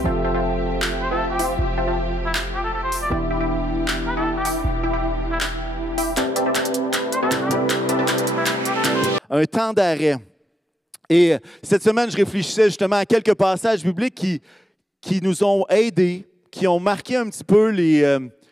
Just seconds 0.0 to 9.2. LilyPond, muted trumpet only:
\new Staff \with { instrumentName = "Muted trumpet" } { \time 4/4 \key c \major \tempo 4 = 157 r2 r8 c''16 a'16 r16 g'16 r8 | r4. r16 e'16 e'16 r16 g'16 a'16 a'16 c''16 r16 d''16 | d''16 r2 r16 b'16 a'16 r16 g'16 r8 | r4. r16 e'16 e'16 r4. r16 |
r2 r8 c''16 a'16 r16 g'16 r8 | r4. r16 e'16 e'16 r16 g'16 a'16 a'16 c''16 r16 d''16 | }